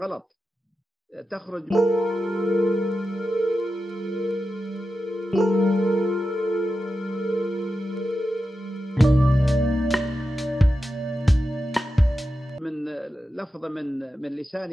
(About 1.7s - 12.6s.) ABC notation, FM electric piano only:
X:1
M:4/4
L:1/8
Q:"Swing 16ths" 1/4=66
K:Gm
V:1 name="FM electric piano"
[G,FAB]8 | [G,FAB]8 | [C,B,Ed]8 |]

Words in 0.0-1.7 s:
غلط. تخرج